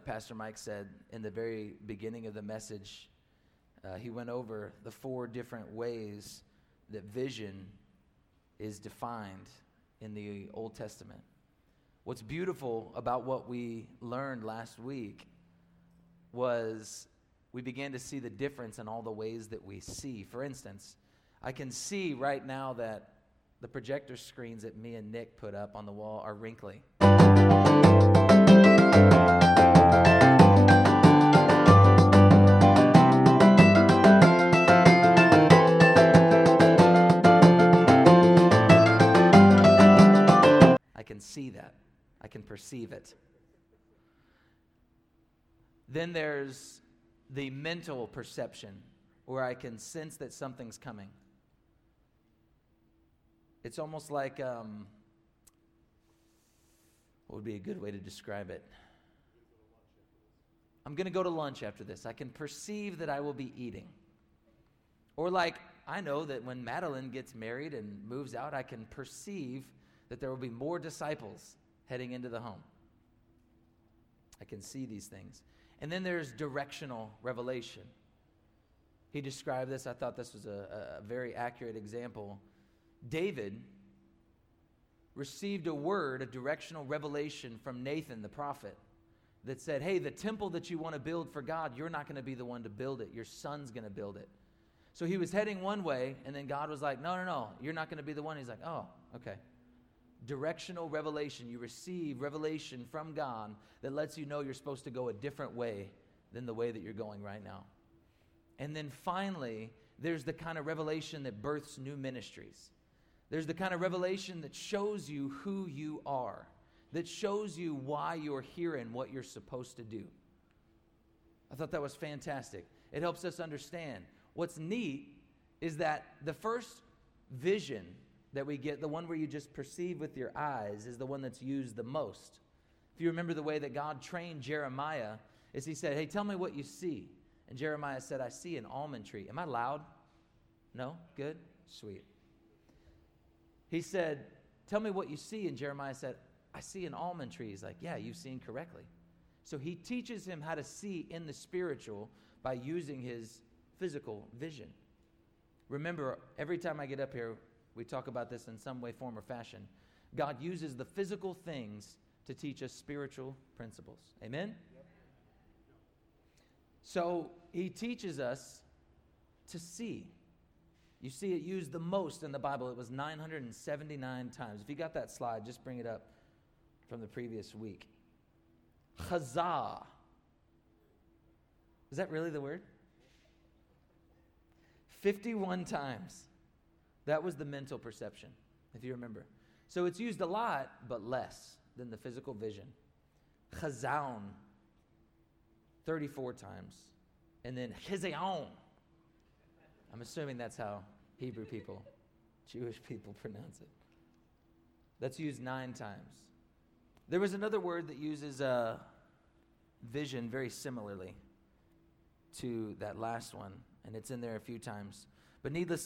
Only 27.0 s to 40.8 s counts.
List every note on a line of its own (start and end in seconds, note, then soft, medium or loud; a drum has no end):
27.00 27.16 G2 medium
27.00 27.16 G3 medium
27.00 27.29 D4 medium
27.00 27.29 F4 medium
27.00 27.34 G4 medium
27.00 27.29 B4 medium
27.00 27.33 B4 medium
27.00 27.33 D5 medium
27.00 pandeiro medium
27.19 27.60 G2 loud
27.19 27.80 D3 medium
27.19 pandeiro medium
27.36 27.63 D4 medium
27.36 27.63 F4 medium
27.36 27.49 G4 soft
27.36 27.63 B4 medium
27.36 27.50 B4 soft
27.36 27.50 D5 medium
27.36 pandeiro soft
27.50 27.65 F4 medium
27.50 27.66 G4 medium
27.50 27.65 B4 medium
27.50 27.64 D5 medium
27.50 pandeiro medium
27.65 27.80 D3 medium
27.65 28.25 C4 medium
27.65 28.25 E4 medium
27.65 27.82 G4 soft
27.65 28.25 A4 medium
27.65 27.82 B4 soft
27.65 27.81 D5 soft
27.65 pandeiro medium
27.82 28.24 G2 medium
27.82 28.44 G3 medium
27.82 27.98 E4 medium
27.82 27.98 A4 medium
27.82 27.98 C5 medium
27.82 27.99 E5 medium
27.82 pandeiro medium
28.00 muted cavaquinho stroke soft
28.00 pandeiro soft
28.14 28.30 E4 soft
28.14 28.29 A4 soft
28.14 28.29 C5 soft
28.14 28.28 E5 soft
28.14 pandeiro medium
28.29 28.44 G3 medium
28.29 28.57 C4 medium
28.29 28.57 E4 medium
28.29 28.57 A4 medium
28.29 28.62 A4 medium
28.29 28.61 C5 medium
28.29 28.61 E5 medium
28.29 pandeiro medium
28.47 29.08 G3 soft
28.47 28.88 G3 medium
28.47 28.62 C5 medium
28.47 pandeiro medium
28.64 28.91 C4 medium
28.64 28.91 E4 medium
28.64 28.91 A4 medium
28.64 28.78 A4 soft
28.64 28.78 C5 soft
28.64 28.77 E5 medium
28.64 28.79 E5 medium
28.64 pandeiro soft
28.78 28.94 E4 soft
28.78 28.94 A4 medium
28.78 28.93 C5 soft
28.78 28.92 E5 soft
28.78 29.39 F5 medium
28.78 pandeiro medium
28.92 29.08 G2 medium
28.92 29.54 C4 medium
28.92 29.54 A4 medium
28.92 29.10 A4 medium
28.92 29.09 C5 medium
28.92 29.09 E5 medium
28.92 pandeiro medium
29.11 29.52 F2 medium
29.11 29.72 F3 medium
29.11 29.26 E4 medium
29.11 29.27 A4 medium
29.11 29.27 C5 medium
29.11 29.26 F5 medium
29.11 pandeiro medium
29.28 29.42 A4 soft
29.28 29.42 C5 soft
29.28 29.42 F5 medium
29.28 pandeiro soft
29.41 30.04 G5 medium
29.41 muted cavaquinho stroke soft
29.41 pandeiro medium
29.57 29.71 F2 medium
29.57 29.85 C4 medium
29.57 29.85 E4 medium
29.57 29.86 A4 medium
29.57 29.90 A4 medium
29.57 29.89 C5 medium
29.57 29.89 F5 medium
29.57 pandeiro medium
29.75 30.16 F2 medium
29.75 30.36 C3 medium
29.75 pandeiro medium
29.91 30.34 C4 medium
29.91 30.34 E4 medium
29.91 30.35 A4 medium
29.91 30.05 A4 soft
29.91 30.06 C5 soft
29.91 30.06 F5 soft
29.91 pandeiro soft
30.05 30.21 E4 medium
30.05 30.21 A4 medium
30.05 30.20 C5 medium
30.05 30.19 F5 medium
30.05 30.68 A5 loud
30.05 pandeiro medium
30.20 30.36 C3 loud
30.20 30.37 A4 soft
30.20 30.37 C5 soft
30.20 30.37 F5 soft
30.20 pandeiro medium
30.39 31.00 G2 medium
30.39 30.80 G2 medium
30.39 30.49 F3 medium
30.39 30.49 B3 soft
30.39 30.49 D4 medium
30.39 30.54 F4 medium
30.39 30.54 G4 medium
30.39 30.54 B4 medium
30.39 30.55 D5 medium
30.39 pandeiro medium
30.56 30.98 F3 medium
30.56 30.99 B3 medium
30.56 30.99 D4 medium
30.56 muted cavaquinho stroke soft
30.56 pandeiro soft
30.68 30.85 F4 soft
30.68 30.85 G4 soft
30.68 30.84 B4 soft
30.68 30.83 D5 medium
30.68 31.33 G5 medium
30.68 pandeiro medium
30.84 31.00 D3 medium
30.84 31.17 G4 medium
30.84 31.17 B4 medium
30.84 31.16 D5 medium
30.84 pandeiro medium
31.03 31.44 D3 medium
31.03 31.64 D3 soft
31.03 31.22 F3 soft
31.03 31.22 B3 soft
31.03 31.22 D4 medium
31.03 pandeiro medium
31.20 31.33 G4 soft
31.20 31.34 B4 soft
31.20 31.34 D5 soft
31.20 pandeiro soft
31.33 31.64 F3 medium
31.33 31.65 B3 medium
31.33 31.65 D4 medium
31.33 31.49 F4 soft
31.33 31.49 G4 soft
31.33 31.48 B4 soft
31.33 31.47 D5 medium
31.33 31.67 F5 medium
31.33 pandeiro medium
31.48 31.63 D3 medium
31.48 31.65 G4 medium
31.48 31.65 B4 medium
31.48 31.64 D5 medium
31.48 pandeiro medium
31.66 32.08 G2 medium
31.66 32.28 G2 soft
31.66 31.82 F4 medium
31.66 31.82 G4 medium
31.66 31.82 B4 medium
31.66 32.58 D5 medium
31.66 31.83 D5 medium
31.66 pandeiro medium
31.83 32.26 F3 medium
31.83 32.26 B3 medium
31.83 32.26 D4 medium
31.83 31.97 G4 soft
31.83 31.97 B4 soft
31.83 31.98 D5 soft
31.83 pandeiro soft
31.98 muted cavaquinho stroke soft
31.98 pandeiro medium
32.12 32.27 G2 medium
32.12 32.45 G4 medium
32.12 32.45 B4 medium
32.12 32.44 D5 medium
32.12 pandeiro medium
32.31 32.71 G2 medium
32.31 32.91 D3 medium
32.31 32.57 F3 medium
32.31 32.58 B3 soft
32.31 32.58 D4 medium
32.31 pandeiro medium
32.47 32.61 G4 soft
32.47 32.61 B4 soft
32.47 32.62 D5 medium
32.47 pandeiro soft
32.61 32.92 F3 medium
32.61 32.92 B3 medium
32.61 32.92 D4 medium
32.61 32.77 F4 medium
32.61 32.76 G4 medium
32.61 32.75 B4 medium
32.61 32.74 D5 medium
32.61 pandeiro medium
32.76 32.91 B2 medium
32.76 32.93 G4 soft
32.76 32.92 B4 soft
32.76 32.92 D5 soft
32.76 pandeiro medium
32.94 33.55 C3 medium
32.94 33.35 C3 medium
32.94 33.37 G3 medium
32.94 33.37 B3 soft
32.94 33.38 E4 medium
32.94 33.09 G4 medium
32.94 33.10 B4 medium
32.94 33.09 C5 medium
32.94 33.10 E5 medium
32.94 pandeiro medium
33.12 muted cavaquinho stroke soft
33.12 pandeiro soft
33.26 33.41 G4 soft
33.26 33.41 B4 soft
33.26 33.41 C5 soft
33.26 33.39 E5 medium
33.26 pandeiro medium
33.40 33.55 G3 medium
33.40 33.69 G3 medium
33.40 33.69 B3 medium
33.40 33.69 E4 medium
33.40 33.73 B4 medium
33.40 33.73 C5 medium
33.40 33.72 E5 medium
33.40 pandeiro medium
33.57 34.19 G2 soft
33.57 33.99 G3 medium
33.57 33.73 E5 medium
33.57 pandeiro medium
33.75 34.02 G3 medium
33.75 34.02 B3 medium
33.75 34.02 E4 medium
33.75 33.89 B4 soft
33.75 33.89 C5 soft
33.75 33.89 E5 soft
33.75 33.80 F5 medium
33.75 pandeiro soft
33.89 34.05 G4 soft
33.89 34.04 B4 soft
33.89 34.05 C5 soft
33.89 34.03 E5 medium
33.89 34.19 G5 medium
33.89 pandeiro medium
34.04 34.19 G3 medium
34.04 34.64 C4 medium
34.04 34.64 A4 medium
34.04 34.21 B4 medium
34.04 34.21 C5 medium
34.04 34.20 E5 medium
34.04 pandeiro medium
34.21 34.63 F3 medium
34.21 34.83 F3 medium
34.21 34.37 E4 medium
34.21 34.38 A4 medium
34.21 34.38 C5 medium
34.21 34.52 F5 medium
34.21 34.38 F5 medium
34.21 pandeiro medium
34.39 34.53 A4 soft
34.39 34.53 C5 soft
34.39 34.53 F5 medium
34.39 pandeiro soft
34.52 34.83 E5 medium
34.52 muted cavaquinho stroke soft
34.52 pandeiro medium
34.68 34.82 F3 medium
34.68 34.96 C4 medium
34.68 34.96 E4 medium
34.68 34.96 A4 medium
34.68 35.01 A4 medium
34.68 35.00 C5 medium
34.68 35.00 F5 medium
34.68 pandeiro medium
34.85 35.47 C3 medium
34.85 35.27 F3 medium
34.85 35.15 F5 medium
34.85 pandeiro medium
35.02 35.45 C4 medium
35.02 35.45 E4 medium
35.02 35.46 A4 medium
35.02 35.16 A4 soft
35.02 35.17 C5 soft
35.02 35.17 F5 soft
35.02 pandeiro soft
35.16 35.32 E4 medium
35.16 35.32 A4 medium
35.16 35.31 C5 medium
35.16 35.30 F5 medium
35.16 35.50 A5 medium
35.16 pandeiro medium
35.32 35.46 D#3 medium
35.32 35.48 A4 soft
35.32 35.48 C5 soft
35.32 35.48 F5 soft
35.32 pandeiro medium
35.50 36.11 E3 medium
35.50 35.91 E3 medium
35.50 35.93 C4 medium
35.50 35.93 G4 medium
35.50 35.65 A4 medium
35.50 35.93 A4 medium
35.50 35.65 C5 medium
35.50 35.65 E5 medium
35.50 35.66 G5 medium
35.50 35.59 B5 loud
35.50 pandeiro medium
35.67 muted cavaquinho stroke soft
35.67 pandeiro soft
35.80 35.96 A4 soft
35.80 35.97 C5 soft
35.80 35.96 E5 soft
35.80 35.94 G5 soft
35.80 37.05 A5 medium
35.80 pandeiro medium
35.95 36.10 E3 medium
35.95 36.24 C4 medium
35.95 36.24 G4 medium
35.95 36.24 A4 medium
35.95 36.29 C5 medium
35.95 36.28 E5 medium
35.95 36.27 G5 medium
35.95 pandeiro medium
36.14 36.54 E3 medium
36.14 36.75 E3 soft
36.14 pandeiro medium
36.30 36.57 C4 medium
36.30 36.57 G4 medium
36.30 36.57 A4 medium
36.30 36.45 C5 soft
36.30 36.45 E5 soft
36.30 36.45 G5 soft
36.30 pandeiro soft
36.45 36.60 A4 soft
36.45 36.61 C5 soft
36.45 36.60 E5 medium
36.45 36.59 G5 medium
36.45 pandeiro medium
36.59 36.74 E3 medium
36.59 37.19 C4 medium
36.59 37.20 D4 medium
36.59 37.20 A4 medium
36.59 36.77 C5 medium
36.59 36.76 E5 medium
36.59 36.76 G5 medium
36.59 pandeiro medium
36.77 37.38 F3 medium
36.77 37.19 F3 loud
36.77 36.92 D4 medium
36.77 36.93 A4 medium
36.77 36.93 D5 medium
36.77 36.93 F5 medium
36.77 pandeiro medium
36.94 37.09 A4 soft
36.94 37.09 D5 soft
36.94 37.09 F5 soft
36.94 pandeiro soft
37.10 muted cavaquinho stroke soft
37.10 pandeiro medium
37.23 37.38 F3 medium
37.23 37.51 C4 medium
37.23 37.51 D4 medium
37.23 37.52 A4 medium
37.23 37.57 A4 medium
37.23 37.56 D5 medium
37.23 37.56 F5 medium
37.23 pandeiro medium
37.41 38.02 C3 medium
37.41 37.82 F3 loud
37.41 pandeiro medium
37.58 37.85 C4 medium
37.58 37.85 D4 medium
37.58 37.85 A4 medium
37.58 37.72 A4 soft
37.58 37.73 D5 soft
37.58 37.73 F5 medium
37.58 pandeiro soft
37.73 37.88 D4 medium
37.73 37.88 A4 medium
37.73 37.87 D5 medium
37.73 37.86 F5 medium
37.73 pandeiro medium
37.87 38.02 C3 medium
37.87 38.20 C4 medium
37.87 38.21 E4 medium
37.87 38.21 A4 medium
37.87 38.04 A4 soft
37.87 38.04 D5 soft
37.87 38.03 F5 soft
37.87 pandeiro medium
38.05 38.66 F3 medium
38.05 38.46 F3 medium
38.05 38.20 F4 medium
38.05 38.20 A4 medium
38.05 38.21 C5 medium
38.05 38.21 D5 medium
38.05 pandeiro medium
38.21 38.48 C4 medium
38.21 38.48 E4 medium
38.21 38.49 A4 medium
38.21 pandeiro soft
38.36 38.51 F4 medium
38.36 38.52 A4 soft
38.36 38.50 C5 medium
38.36 38.50 D5 medium
38.36 pandeiro medium
38.50 38.66 A2 medium
38.50 38.95 C4 medium
38.50 38.95 E4 medium
38.50 38.95 A4 medium
38.50 38.84 A4 medium
38.50 38.83 C5 medium
38.50 38.83 D5 medium
38.50 pandeiro medium
38.68 39.10 A2 medium
38.68 39.30 F3 soft
38.68 38.85 E5 medium
38.68 pandeiro medium
38.86 39.00 A4 soft
38.86 39.00 C5 soft
38.86 39.00 D5 soft
38.86 38.99 F5 medium
38.86 pandeiro soft
38.99 39.30 C4 medium
38.99 39.30 E4 medium
38.99 39.15 F4 soft
38.99 39.30 A4 medium
38.99 39.15 A4 soft
38.99 39.14 C5 soft
38.99 39.13 D5 medium
38.99 39.32 G5 medium
38.99 pandeiro medium
39.14 39.29 F3 medium
39.14 39.31 A4 soft
39.14 39.31 C5 medium
39.14 39.30 D5 medium
39.14 pandeiro medium
39.33 39.94 G2 medium
39.33 39.44 F3 medium
39.33 39.74 G3 loud
39.33 39.44 B3 soft
39.33 39.44 D4 medium
39.33 39.48 F4 medium
39.33 39.48 G4 medium
39.33 39.48 B4 medium
39.33 39.48 D5 medium
39.33 39.56 F5 loud
39.33 pandeiro medium
39.49 39.76 F3 medium
39.49 39.76 B3 medium
39.49 39.77 D4 medium
39.49 39.62 G4 soft
39.49 39.63 B4 soft
39.49 39.63 D5 medium
39.49 pandeiro soft
39.58 39.63 F5 medium
39.63 40.30 E5 medium
39.63 muted cavaquinho stroke soft
39.63 pandeiro medium
39.77 40.23 F3 medium
39.77 39.93 G3 medium
39.77 40.23 B3 medium
39.77 40.23 D4 medium
39.77 40.11 G4 medium
39.77 40.11 B4 medium
39.77 40.10 D5 medium
39.77 pandeiro medium
39.96 40.58 D3 medium
39.96 40.38 G3 medium
39.96 pandeiro medium
40.13 40.27 G4 soft
40.13 40.27 B4 soft
40.13 40.28 D5 soft
40.13 pandeiro soft
40.27 40.49 F3 medium
40.27 40.49 B3 medium
40.27 40.49 D4 medium
40.27 40.43 F4 medium
40.27 40.43 G4 medium
40.27 40.42 B4 medium
40.27 40.42 D5 medium
40.27 40.41 D5 medium
40.27 pandeiro medium
40.42 40.57 D3 medium
40.42 40.60 G4 soft
40.42 40.59 B4 soft
40.42 40.77 C5 medium
40.42 40.59 D5 soft
40.42 pandeiro medium
40.60 40.73 C3 medium
40.60 40.71 B3 medium
40.60 40.71 C4 medium
40.60 40.71 E4 medium
40.60 40.71 B4 medium
40.60 40.71 C5 medium
40.60 40.71 E5 medium
40.60 pandeiro loud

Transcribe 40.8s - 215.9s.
I can see that, I can perceive it. Then there's the mental perception where I can sense that something's coming. It's almost like um, what would be a good way to describe it? I'm going to go to lunch after this. I can perceive that I will be eating. Or, like, I know that when Madeline gets married and moves out, I can perceive that there will be more disciples heading into the home. I can see these things. And then there's directional revelation. He described this, I thought this was a, a very accurate example. David received a word, a directional revelation from Nathan the prophet that said, Hey, the temple that you want to build for God, you're not going to be the one to build it. Your son's going to build it. So he was heading one way, and then God was like, No, no, no, you're not going to be the one. He's like, Oh, okay directional revelation. You receive revelation from God that lets you know you're supposed to go a different way than the way that you're going right now. And then finally, there's the kind of revelation that births new ministries. There's the kind of revelation that shows you who you are, that shows you why you're here and what you're supposed to do. I thought that was fantastic. It helps us understand. What's neat is that the first vision that we get, the one where you just perceive with your eyes, is the one that's used the most. If you remember the way that God trained Jeremiah, is he said, Hey, tell me what you see. And Jeremiah said, I see an almond tree. Am I loud? No? Good? Sweet. He said, Tell me what you see. And Jeremiah said, I see an almond tree. He's like, Yeah, you've seen correctly. So he teaches him how to see in the spiritual by using his physical vision. Remember, every time I get up here, we talk about this in some way, form, or fashion. God uses the physical things to teach us spiritual principles. Amen? So he teaches us to see. You see it used the most in the Bible. It was 979 times. If you got that slide, just bring it up from the previous week. Chazah. Is that really the word? 51 times. That was the mental perception, if you remember. So it's used a lot, but less than the physical vision. Chazaun, 34 times. And then chizaon. I'm assuming that's how Hebrew people, Jewish people pronounce it. That's used nine times. There was another word that uses uh, vision very similarly to that last one, and it's in there a few times. But needless